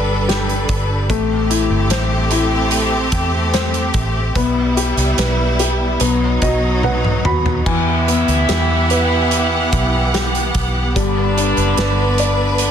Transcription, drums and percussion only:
0.29 snare, closed hi-hat
0.49 closed hi-hat
0.69 kick, closed hi-hat
1.10 kick, closed hi-hat
1.51 closed hi-hat
1.90 snare, closed hi-hat
2.31 closed hi-hat
2.71 closed hi-hat
3.12 kick, closed hi-hat
3.54 snare, closed hi-hat
3.74 closed hi-hat
3.94 kick, closed hi-hat
4.35 kick, closed hi-hat
4.77 closed hi-hat
4.97 closed hi-hat
5.18 snare, closed hi-hat
5.59 closed hi-hat
6.00 closed hi-hat
6.42 kick, closed hi-hat
6.83 high tom
7.04 mid tom
7.25 mid tom
7.46 floor tom
7.66 kick, crash
8.08 closed hi-hat
8.28 closed hi-hat
8.49 snare, closed hi-hat
8.90 closed hi-hat
9.31 closed hi-hat
9.73 kick, closed hi-hat
10.14 snare, closed hi-hat
10.35 closed hi-hat
10.54 kick, closed hi-hat
10.96 kick, closed hi-hat
11.38 closed hi-hat
11.57 closed hi-hat
11.77 snare, closed hi-hat
12.18 closed hi-hat
12.58 closed hi-hat

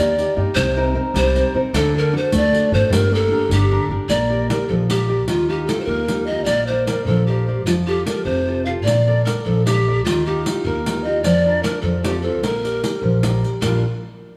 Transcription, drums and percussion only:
0.19 riq
0.57 riq
1.16 riq
1.36 riq
1.74 riq
2.32 riq
2.54 riq
2.93 riq
3.51 riq
4.10 riq
4.50 riq
4.90 riq
5.28 riq
5.69 riq
6.08 riq
6.46 riq
6.87 riq
7.67 riq
8.07 riq
8.87 riq
9.27 riq
9.67 riq
10.07 riq
10.46 riq
10.86 riq
11.24 riq
11.64 riq
12.04 riq
12.43 riq
12.65 riq
12.84 riq
13.23 riq
13.44 riq
13.62 riq

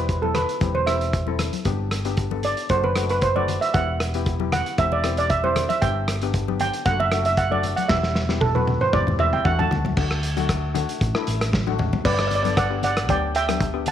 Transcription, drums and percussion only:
0.09 kick, closed hi-hat
0.23 high conga
0.35 cross-stick, closed hi-hat, low conga
0.49 closed hi-hat
0.61 kick, closed hi-hat, high conga
0.75 low conga
0.87 cross-stick, closed hi-hat
1.01 closed hi-hat
1.13 kick, closed hi-hat
1.27 high conga
1.39 cross-stick, closed hi-hat, low conga
1.53 closed hi-hat, high conga
1.65 kick, closed hi-hat
1.91 cross-stick, closed hi-hat
2.05 closed hi-hat
2.17 kick, closed hi-hat
2.31 high conga
2.43 closed hi-hat, low conga
2.57 closed hi-hat
2.69 kick, closed hi-hat
2.83 low conga
2.96 cross-stick, closed hi-hat
3.09 closed hi-hat
3.21 kick, closed hi-hat
3.36 high conga
3.48 closed hi-hat, low conga
3.62 closed hi-hat
3.74 kick, closed hi-hat
4.00 cross-stick, closed hi-hat
4.14 closed hi-hat
4.26 kick, closed hi-hat
4.40 high conga
4.52 cross-stick, closed hi-hat, low conga
4.66 closed hi-hat
4.78 kick, closed hi-hat
4.92 low conga
5.04 cross-stick, closed hi-hat
5.17 closed hi-hat
5.30 kick, closed hi-hat
5.44 high conga
5.56 cross-stick, closed hi-hat, low conga
5.70 closed hi-hat, high conga
5.82 kick, closed hi-hat
6.08 cross-stick, closed hi-hat
6.21 closed hi-hat
6.34 kick, closed hi-hat
6.48 high conga
6.60 closed hi-hat, low conga
6.74 closed hi-hat
6.85 kick, closed hi-hat
7.00 low conga
7.12 cross-stick, closed hi-hat
7.25 closed hi-hat
7.37 kick, closed hi-hat
7.52 high conga
7.63 closed hi-hat, low conga
7.77 closed hi-hat, high conga
7.89 kick, snare
8.03 snare
8.15 snare
8.29 snare
8.41 kick, high tom
8.55 high tom, high conga
8.67 high tom, low conga
8.81 mid tom
8.93 kick, mid tom
9.07 mid tom, low conga
9.19 mid tom
9.33 mid tom
9.45 kick, mid tom
9.59 floor tom, high conga
9.71 floor tom, low conga
9.85 floor tom, high conga
9.97 kick, crash
10.11 cross-stick
10.23 closed hi-hat
10.37 closed hi-hat, high conga
10.49 kick, cross-stick, closed hi-hat
10.75 closed hi-hat, high conga, low conga
10.89 closed hi-hat
11.01 kick, closed hi-hat
11.15 cross-stick
11.27 closed hi-hat
11.41 cross-stick, closed hi-hat
11.53 kick, snare
11.67 high conga
11.79 mid tom, low conga
11.93 floor tom, high conga
12.05 kick, crash
12.19 cross-stick
12.31 closed hi-hat, low conga
12.45 closed hi-hat, high conga
12.57 kick, cross-stick, closed hi-hat
12.83 closed hi-hat, low conga
12.97 cross-stick, closed hi-hat
13.09 kick, closed hi-hat, high conga
13.35 closed hi-hat
13.49 cross-stick, closed hi-hat, high conga
13.60 kick, closed hi-hat
13.86 closed hi-hat, low conga

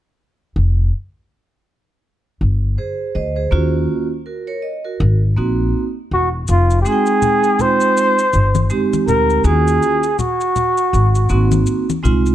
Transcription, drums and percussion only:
6.48 maracas
6.71 maracas
6.86 maracas
7.06 maracas
7.22 low conga, maracas
7.43 maracas
7.59 low conga, maracas
7.80 maracas
7.97 maracas
8.19 maracas
8.33 maracas
8.55 high conga, maracas
8.70 maracas
8.93 high conga, maracas
9.08 low conga, maracas
9.30 maracas
9.44 maracas
9.68 maracas
9.83 maracas
10.03 maracas
10.19 low conga, maracas
10.41 maracas
10.56 low conga, maracas
10.78 maracas
10.94 maracas
11.15 maracas
11.29 maracas
11.52 high conga, maracas
11.66 maracas
11.90 high conga, maracas
12.05 low conga, maracas
12.26 maracas

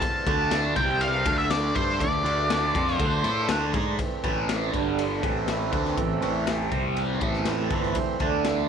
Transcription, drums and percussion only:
0.02 kick, ride
0.27 kick, ride
0.51 snare, ride
0.76 kick, ride
1.01 ride
1.25 kick, ride
1.38 snare
1.51 snare, ride
1.76 kick, ride
2.00 kick, ride
2.26 ride
2.50 snare, ride
2.75 kick, ride
2.88 snare
2.99 kick, ride
3.24 ride
3.49 snare, ride
3.74 kick, ride
3.99 kick, ride
4.24 kick, ride
4.49 snare, ride
4.74 kick, ride
4.99 ride
5.23 kick, ride
5.48 snare, ride
5.73 kick, ride
5.85 snare
5.97 kick, ride
6.22 ride
6.47 snare, ride
6.72 kick, ride
6.96 ride
7.21 kick, ride
7.33 snare
7.45 snare, ride
7.70 kick, ride
7.83 snare
7.95 kick, ride
8.20 kick, ride
8.45 snare, ride

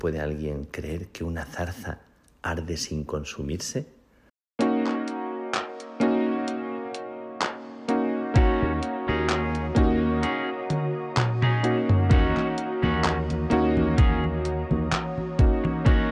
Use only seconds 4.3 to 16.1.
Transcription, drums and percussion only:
4.61 closed hi-hat
4.86 clap
5.08 closed hi-hat
5.54 clap, closed hi-hat
5.80 closed hi-hat
6.01 closed hi-hat
6.48 closed hi-hat
6.95 closed hi-hat
7.42 clap, closed hi-hat
7.89 closed hi-hat
8.36 kick, closed hi-hat
8.83 closed hi-hat
9.29 clap, closed hi-hat
9.55 closed hi-hat
9.76 kick, closed hi-hat
10.23 closed hi-hat
10.70 closed hi-hat, high tom
11.17 clap, closed hi-hat, mid tom
11.42 mid tom
11.64 closed hi-hat
11.90 mid tom
12.11 kick, closed hi-hat, high conga
12.37 clap, high conga
12.58 closed hi-hat
12.83 high conga
13.04 clap, closed hi-hat, high conga
13.30 closed hi-hat, high conga
13.51 closed hi-hat
13.77 high conga
13.98 kick, closed hi-hat, high conga
14.24 high conga
14.45 closed hi-hat
14.71 high conga
14.92 clap, closed hi-hat, high conga
15.18 high conga
15.39 kick, closed hi-hat
15.65 high conga
15.86 kick, closed hi-hat, high conga

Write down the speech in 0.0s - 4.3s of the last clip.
puede alguien creer que una zarza arde sin consumirse?